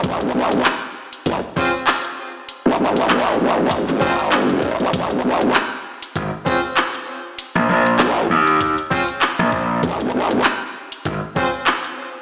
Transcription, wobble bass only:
X:1
M:4/4
L:1/16
Q:"Swing 16ths" 1/4=98
K:Bbm
V:1 name="Wobble bass" clef=bass
B,,,2 B,,,2 z4 A,,, z6 z | z B,,, B,,,2 B,,,2 B,,,3 A,,,6 B,,, | B,,,2 B,,,2 z12 | z4 B,,,2 z8 z2 |
B,,,2 B,,,2 z12 |]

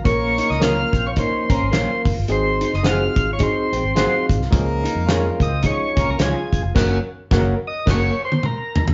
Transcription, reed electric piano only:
X:1
M:4/4
L:1/8
Q:"Swing" 1/4=108
K:Abmix
V:1 name="Reed electric piano"
[F,B,DB] z [F,B,DB] z [F,B,DB] z [F,B,DB] z | [G,CEA] z [G,CEGA] z [G,CEA] z [G,B,CEA] z | [F,A,DA] z [F,A,DB] z [F,A,DF] z [F,A,DEF] z | [G,B,DB] z [G,B,DB] z [G,B,D] z3 |]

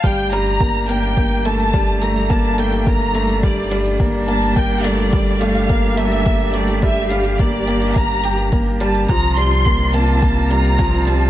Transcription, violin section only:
X:1
M:4/4
L:1/8
Q:1/4=106
K:Gm
V:1 name="Violin section"
g b2 g2 a2 b | a g b2 d2 z a | g d2 f2 =e2 d | =e f d2 b2 z a |
b c'2 a2 b2 a |]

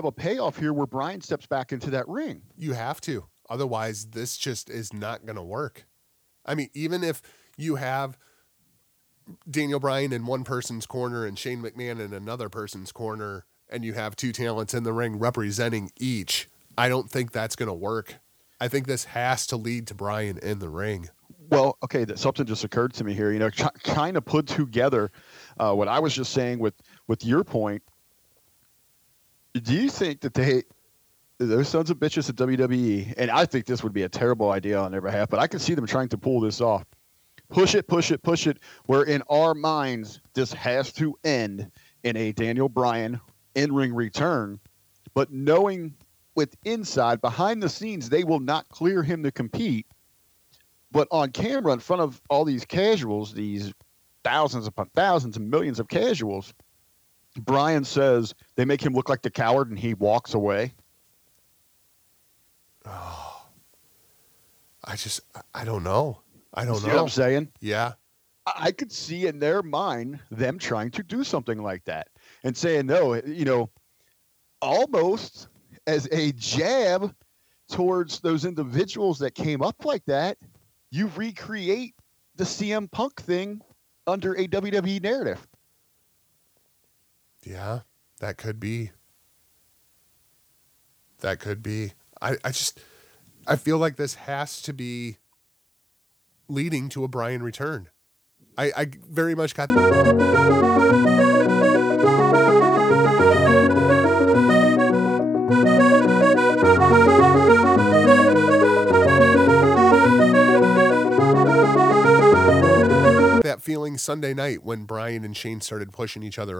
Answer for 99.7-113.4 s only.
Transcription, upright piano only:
X:1
M:4/4
L:1/8
Q:"Swing" 1/4=210
K:B
V:1 name="Upright piano"
F,, C, A, C C, C A, C | B,, F, B, D F, D F D | C, G, E G, E G, C, G, | F,, C, A, C C, C E C |
B,, F, D F F, F D F | B,, F, B, D F, D F D | F,, C, A, C C, C A, C | G,, D, B, D D, D G D |
F,, C, A, C C, C A, C | B,, F, D F F, F D F | C, G, E G, E G, C, G, | F,, C, E, A, C, A, C A, |]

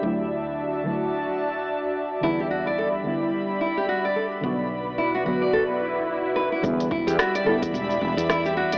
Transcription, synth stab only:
X:1
M:4/4
L:1/8
Q:"Swing 16ths" 1/4=109
K:Em
V:1 name="Synth stab" clef=bass
[D,F,A,E]3 [D,F,A,E]4- [D,F,A,E] | [D,G,B,E]3 [D,G,B,E]4- [D,G,B,E] | [D,F,B,F]3 [D,F,B,F]4- [D,F,B,F] | [D,G,B,E]3 [D,G,B,E]4- [D,G,B,E] |]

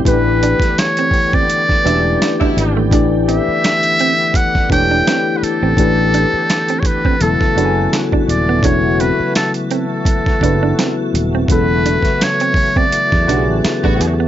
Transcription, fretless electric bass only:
X:1
M:4/4
L:1/16
Q:"Swing 16ths" 1/4=84
K:Am
V:1 name="Fretless electric bass" clef=bass
A,,,3 z6 z E,,,2 z2 ^G,,,2 | A,,,3 z6 z E,,,2 z3 A,,, | A,,,3 z4 z E,,, z ^F,,,2 z2 _E,,,2 | E,,,3 z6 z ^F,,,2 z2 _E,,,2 |
E,,,3 z6 E,, B,,, A,,, z A,,, E,,2 |]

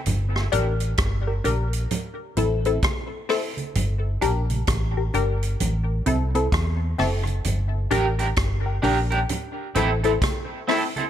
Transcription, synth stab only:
X:1
M:4/4
L:1/16
Q:"Swing 16ths" 1/4=65
K:Gdor
V:1 name="Synth stab"
z2 [DGB] z2 [GB] [DGB] z3 [CEA] [CEA] z2 [CEA] z | z2 [DGB] z2 [GB] [DGB] z3 [CEA] [CEA] z2 [CEA] z | z2 [DGB] z2 [GB] [DGB] z3 [CEA] [CEA] z2 [CEA] z |]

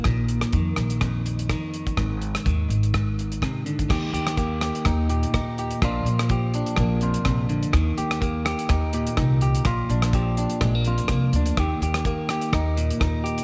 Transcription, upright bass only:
X:1
M:4/4
L:1/8
Q:"Swing 16ths" 1/4=125
K:Eb
V:1 name="Upright bass" clef=bass
B,,,2 F,, B,,,4 z | A,,,2 E,, A,,,4 z | E,, E,,3 E,,2 E,,2 | B,,, B,,,3 B,,,2 B,,,2 |
E,, E,,3 E,,2 C,,2 | B,,, B,,,3 B,,,2 C,, D,, | E,, E,,3 E,,2 E,,2 |]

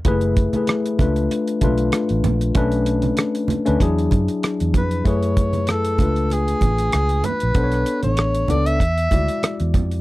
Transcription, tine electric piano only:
X:1
M:4/4
L:1/16
Q:"Swing 16ths" 1/4=96
K:F#m
V:1 name="Tine electric piano"
[A,EGB]2 z [A,EGB]3 [A,D^EB]3 z [A,DEB]4- [A,DEB] z | [A,CDB]4- [A,CDB] z2 [A,CDB] [F,DEG]6 z2 | [A,EGB]4- [A,EGB] z [A,D^EB]6 z4 | [B,DA^Bc]4- [=B,DA^Bc] z [=B,DAd]2 z2 [G,EFd]4- [G,EFd] z |]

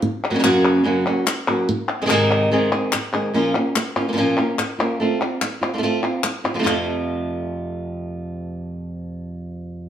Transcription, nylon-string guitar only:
X:1
M:4/4
L:1/8
Q:1/4=145
K:none
V:1 name="Nylon-string guitar"
z2 [_G,,_D,_G,_B,_D_G]2 [G,,D,G,B,DG] [G,B,DG] z [G,B,DG] | z2 [_A,,C,_E,_A,C_A]2 [A,,C,E,A,CA] [E,A,CA] z [E,A,CA] | [_B,,F,_B,_DF] [B,DF] z [B,DF] [B,,F,B,DF] [B,DF] z [B,DF] | [A,CF] [CF] z [CF] [A,CF] [CF] z [CF] |
[F,,C,F,A,CF]8- | [F,,C,F,A,CF]8 |]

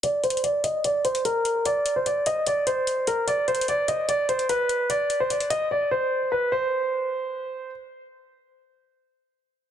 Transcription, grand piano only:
X:1
M:4/4
L:1/16
Q:1/4=148
K:Cm
V:1 name="Grand piano"
d2 c2 d2 e2 d2 c2 B4 | d3 c d2 e2 d2 c4 B2 | d2 c2 d2 e2 d2 c2 =B4 | d3 c d2 e2 d2 c4 =B2 |
c12 z4 | z16 |]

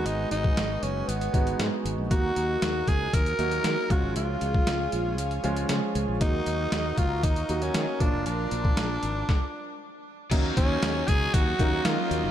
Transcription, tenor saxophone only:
X:1
M:4/4
L:1/16
Q:1/4=117
K:Ebm
V:1 name="Tenor saxophone"
E2 E4 D2 C4 z4 | G6 A2 B6 G2 | F12 z4 | E6 F2 E3 D3 =D2 |
=D12 z4 | z2 D4 A2 G4 F4 |]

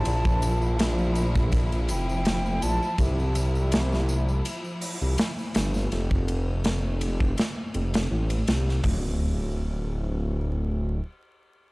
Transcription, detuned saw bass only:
X:1
M:4/4
L:1/16
Q:"Swing 16ths" 1/4=82
K:F
V:1 name="Detuned saw bass" clef=bass
B,,,8- B,,,2 F,,,4 B,,, z | C,,8 z3 C,, z2 G,,,2 | F,,,8 z2 F,,,2 A,,,2 C,,2 | D,,,12 z4 |]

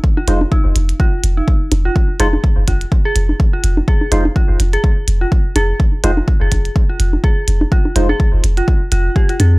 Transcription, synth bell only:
X:1
M:4/4
L:1/16
Q:"Swing 16ths" 1/4=125
K:Fm
V:1 name="Synth bell"
z F z2 E z3 F z2 E z3 F | z2 A z3 F z2 A z3 F z2 | A z3 F z2 A z3 F z2 A z | z2 F z2 A z3 F z2 A z3 |
F z2 A z3 F z2 F z G F A z |]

